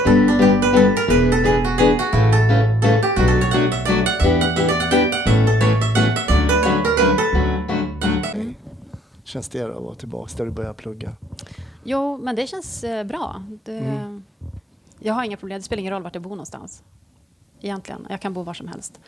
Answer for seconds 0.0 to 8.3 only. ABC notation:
X:1
M:3/4
L:1/16
Q:"Swing" 1/4=173
K:D
V:1 name="Koto"
A2 D2 G2 B2 A2 _B2 | B2 A2 ^G2 F2 G2 F2 | E2 A2 z4 A2 G2 | (3F2 A2 c2 f2 e2 d2 f2 |
e2 f2 (3e2 d2 f2 g2 f2 | e2 A2 c2 e2 f2 e2 | d2 B2 c2 _B2 =B2 A2- | A2 z6 f2 e2 |]
V:2 name="Steel-string acoustic guitar"
[D,G,B,DG]2 z2 [D,G,B,DG] z3 [D,G,B,DG] z3 | [E,B,D^G]2 z2 [E,B,DG] z3 [E,B,DG] z3 | [C,E,A,CA]2 z2 [C,E,A,CA] z3 [C,E,A,CA] z3 | [B,,F,A,DF]2 z2 [B,,F,A,DF] z3 [B,,F,A,DF] z3 |
[E,B,DG]2 z2 [E,B,DG] z3 [E,B,DG] z3 | [B,,E,A,CA]2 z2 [B,,E,A,CA] z3 [B,,E,A,CA] z3 | [D,F,A,CF]2 z2 [D,F,A,CF] z3 [D,F,A,CF] z3 | [D,F,A,CF]2 z2 [D,F,A,CF] z3 [D,F,A,CF] z3 |]
V:3 name="Upright bass" clef=bass
G,,,12 | E,,,12 | A,,,12 | B,,,12 |
E,,12 | A,,,12 | D,,12 | D,,12 |]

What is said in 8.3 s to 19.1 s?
Mm. Känns det att vara tillbaka där du börjar plugga? Jo, men det känns eh, bra. Det, Mm. Jag har inga problem. Det spelar ingen roll vart jag bor någonstans. Egentligen. Jag kan bo var som helst.